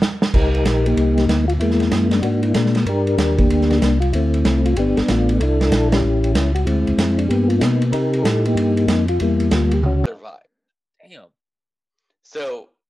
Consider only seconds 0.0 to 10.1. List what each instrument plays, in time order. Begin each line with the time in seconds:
0.02 snare, hi-hat pedal
0.22 snare
0.34 tonewheel organ C2 D#4 G4 A#4, kick, crash
0.55 ride
0.64 tonewheel organ A#1, snare, hi-hat pedal, ride
0.86 tonewheel organ A#3 D#4 G4, ride
0.96 tonewheel organ C2, ride
1.18 snare, ride
1.27 tonewheel organ D2, snare, hi-hat pedal, ride
1.48 tonewheel organ F4, ride
1.59 tonewheel organ E2 G#3 A#3 E4, ride
1.71 snare
1.80 snare, ride
1.91 tonewheel organ F#2, snare, hi-hat pedal, ride
2.11 tonewheel organ D4, snare, ride
2.22 tonewheel organ G#2 A#3 D4 F#4, ride
2.43 tonewheel organ E4, ride
2.54 tonewheel organ A#2 G#3 A#3 D4, snare, hi-hat pedal, ride
2.66 snare
2.75 snare, ride
2.85 tonewheel organ G2 D4 G4 A#4, ride
3.07 ride
3.17 tonewheel organ D#2, snare, hi-hat pedal, ride
3.38 tonewheel organ A#3 D4 G4, kick, ride
3.49 tonewheel organ D2, ride
3.61 snare
3.70 snare, ride
3.81 tonewheel organ C2, snare, hi-hat pedal, ride
4.00 tonewheel organ F4, ride
4.13 tonewheel organ D2 A3 C4 E4, ride
4.34 ride
4.44 tonewheel organ C2, snare, hi-hat pedal, ride
4.66 tonewheel organ F4, ride
4.76 tonewheel organ G1 B3 D4 G4, ride
4.96 tonewheel organ G1 A4, snare, ride
5.08 tonewheel organ A1 A3 B3 F4, snare, hi-hat pedal, ride
5.29 ride
5.40 tonewheel organ C2 D4 E4 A4, ride
5.61 snare, ride
5.70 tonewheel organ A#1, snare, hi-hat pedal, ride
5.92 tonewheel organ C#4 E4 G4, snare, ride
6.03 tonewheel organ A1
6.24 ride
6.34 tonewheel organ C#2, snare, hi-hat pedal, ride
6.55 tonewheel organ F#4, ride
6.65 tonewheel organ D2 G#3 C4 E4, ride
6.87 tonewheel organ D2, ride
6.97 tonewheel organ F2, snare, hi-hat pedal, ride
7.18 tonewheel organ D4, ride
7.28 tonewheel organ G2 A#3 B3 G4, ride
7.48 tonewheel organ F4, ride
7.59 tonewheel organ B2 A#3 B3 D#4, snare, hi-hat pedal, ride
7.82 ride
7.92 tonewheel organ C3 D#4 G4 A#4, ride
8.13 ride
8.23 tonewheel organ A2 A4, snare, hi-hat pedal, ride
8.45 tonewheel organ A#3 D#4 G4, ride
8.55 tonewheel organ G2, ride
8.77 ride
8.88 tonewheel organ F2, snare, hi-hat pedal, ride
9.08 tonewheel organ F4, ride
9.20 tonewheel organ E2 G3 A#3 E4, ride
9.40 ride
9.51 tonewheel organ D2 F4, snare, hi-hat pedal, ride
9.71 tonewheel organ G4, ride
9.82 tonewheel organ C#2 C#4 F#4, mid tom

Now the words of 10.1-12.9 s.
survived. Damn, So